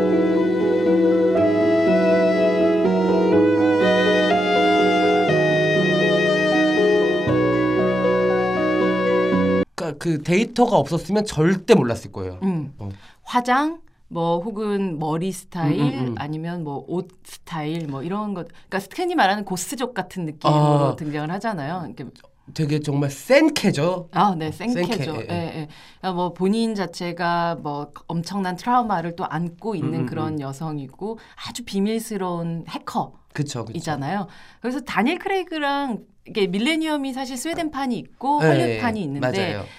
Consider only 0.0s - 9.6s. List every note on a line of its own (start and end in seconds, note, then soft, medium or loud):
0.00 1.31 G#2 medium
0.00 0.25 F#3 medium
0.00 0.36 E4 medium
0.00 0.60 E4 soft
0.00 0.11 B4 medium
0.00 1.38 B4 medium
0.11 0.26 E4 medium
0.11 0.90 B4 medium
0.35 1.38 F#4 medium
0.35 0.51 B4 medium
0.60 1.00 E4 soft
0.60 0.76 G#4 medium
0.85 1.26 F#3 soft
0.85 1.01 E4 medium
1.11 1.51 B4 soft
1.11 1.26 E5 medium
1.35 3.29 G#2 medium
1.35 1.52 E4 medium
1.35 1.88 G#4 medium
1.35 3.28 E5 medium
1.35 3.33 E5 medium
1.62 2.01 E4 medium
1.86 2.25 F#3 medium
1.86 2.34 B4 medium
2.11 2.26 E4 medium
2.11 2.89 B4 medium
2.35 2.87 G#4 medium
2.35 2.51 B4 medium
2.59 2.99 E4 medium
2.59 2.75 E5 medium
2.84 3.23 F#3 medium
2.84 2.99 E4 medium
2.84 3.34 A#4 medium
3.08 3.23 G#4 medium
3.08 3.33 B4 medium
3.32 5.23 G#2 medium
3.32 3.48 G#4 medium
3.32 4.31 B4 medium
3.57 3.96 D#4 medium
3.57 3.72 F#5 medium
3.80 4.20 F#3 medium
3.80 3.96 B4 medium
3.80 4.26 D#5 medium
3.80 4.31 D#5 medium
4.05 4.20 G#4 medium
4.05 4.83 B4 medium
4.30 5.27 G#4 medium
4.30 4.45 D#5 medium
4.30 5.30 F5 medium
4.30 5.24 F5 medium
4.53 4.92 D#4 medium
4.53 4.70 B4 medium
4.78 5.17 F#3 soft
4.78 4.94 G#4 medium
5.02 5.42 B4 medium
5.02 5.19 F#5 medium
5.27 5.67 D#3 medium
5.27 5.76 F#4 medium
5.27 5.43 G#4 medium
5.27 7.30 D#5 medium
5.27 7.24 D#5 medium
5.50 5.91 D#4 medium
5.75 6.16 F#3 medium
5.75 6.29 F4 medium
6.00 6.17 G#4 medium
6.00 6.81 B4 medium
6.27 6.78 D#4 medium
6.27 6.42 D#5 medium
6.51 6.92 D#4 medium
6.51 6.67 F#5 medium
6.75 7.17 F#3 soft
6.75 7.27 F4 medium
6.75 6.92 G#4 medium
7.01 7.27 B4 soft
7.01 7.17 B4 medium
7.26 9.28 B1 medium
7.26 9.63 F#4 medium
7.26 7.43 B4 medium
7.26 9.63 C#5 medium
7.51 7.93 D#4 soft
7.51 7.68 B5 medium
7.77 8.19 F#3 soft
7.77 7.94 D#5 medium
8.03 8.86 B4 soft
8.03 8.20 B4 medium
8.30 8.45 F#5 medium
8.55 8.96 D#4 soft
8.55 8.72 D#5 medium
8.80 9.22 F#3 soft
8.80 8.97 B4 medium
9.06 9.47 B4 soft
9.06 9.22 B5 medium
9.32 9.63 F#2 soft
9.32 9.48 B4 medium
9.58 9.63 D#4 soft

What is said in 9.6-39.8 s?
그러니까 그 데이터가 없었으면 절대 몰랐을 거예요. 음. 어. 화장 뭐 혹은 머리 스타일 음, 음, 음. 아니면 뭐 옷 스타일 뭐 이런 것 그러니까 흔히 말하는 goth족 같은 느낌으로 아. 등장을 하잖아요. 이렇게 되게 정말 센 캐죠. 아, 네, 생캐죠. 생캐, 예, 예, 예. 아, 뭐 본인 자체가 뭐 엄청난 트라우마를 또 안고 있는 음, 음, 그런 여성이고 아주 비밀스러운 해커. 그쵸, 그쵸. 이잖아요. 그래서 다니엘 크레이그랑 이게 밀레니엄이 사실 스웨덴판이 있고 네, 헐리우드판이 있는데.